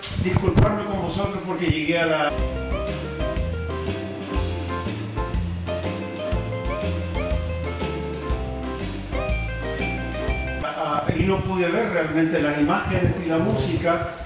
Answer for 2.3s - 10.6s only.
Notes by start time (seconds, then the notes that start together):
2.31 C5
2.38 C2 C3 G3 C4 E4 C5, kick, snare, ride
2.56 A#4
2.70 C4 E4 G4 D5 D#5, muted clean electric guitar stroke, kick, snare, ride
2.87 D2 C5, muted clean electric guitar stroke, snare, ride
3.05 A#4
3.19 C3 G3 C4 E4 G4 C5 D#5, kick, snare, ride
3.36 E2 C5, muted clean electric guitar stroke, kick, snare, ride
3.53 A#4
3.68 C4 E4 G4 C5, muted clean electric guitar stroke, snare, ride
3.85 G2 C3 G3 C4 E4, snare, ride
4.18 G4 D5, muted clean electric guitar stroke, snare
4.27 C4 E4 G4 C5
4.32 F3 C4 F4, kick, snare, crash, ride
4.36 F2 A4, snare
4.68 C4 F4 A4 C5, muted clean electric guitar stroke, snare, ride
4.84 A2, muted clean electric guitar stroke, snare, ride
5.16 F3 C4 F4 A4 C5, kick, snare, ride
5.34 F2, muted clean electric guitar stroke, kick, snare, ride
5.66 C4 F4 A4 D5 D#5, muted clean electric guitar stroke, snare, ride
5.83 G2 F3 C4 F4 A4 C5, snare, ride
6.02 C5
6.15 A4 C5 D#5, muted clean electric guitar stroke, snare, ride
6.24 C4 F4 A4 D5
6.32 A2 F3 C4 F4 A4, kick, snare, ride
6.36 C5
6.52 C5
6.65 C4 F4 A4 C5, muted clean electric guitar stroke, muted fingered electric bass stroke, kick, snare, ride
6.70 D#5
6.81 F2 C5, muted clean electric guitar stroke, snare, ride
7.02 C5
7.14 F3 C4 F4 A4 D5 D#5, kick, snare, ride
7.30 E2 C5, muted clean electric guitar stroke, kick, snare, ride
7.49 C5
7.63 C4 F4 A4 D5, muted clean electric guitar stroke, snare, ride
7.80 D2 F3 C4 F4 A4, snare, ride
8.13 A4 C5, muted clean electric guitar stroke, snare, ride
8.22 C4 F4 A4 C5
8.29 C2 C3 C4 E4 G4, kick, snare, ride
8.62 C4 E4 G4 C5, muted clean electric guitar stroke, snare, ride
8.79 G1, muted clean electric guitar stroke, snare, ride
9.11 C3 C4 E4 G4 C5 D#5, kick, snare, ride
9.29 A1 G5, muted clean electric guitar stroke, kick, snare, ride
9.48 C5
9.61 C4 E4 G4 A#4, muted clean electric guitar stroke, snare, ride
9.65 D#5
9.78 A#1 C3 C4 E4 G4 G5, snare, ride
9.98 C5
10.10 G4 C5 D#5, muted clean electric guitar stroke, snare, ride
10.19 C4 E4 G4 A4
10.28 C2 C3 C4 E4 G4 G5, kick, snare, ride
10.47 C5
10.60 C4 E4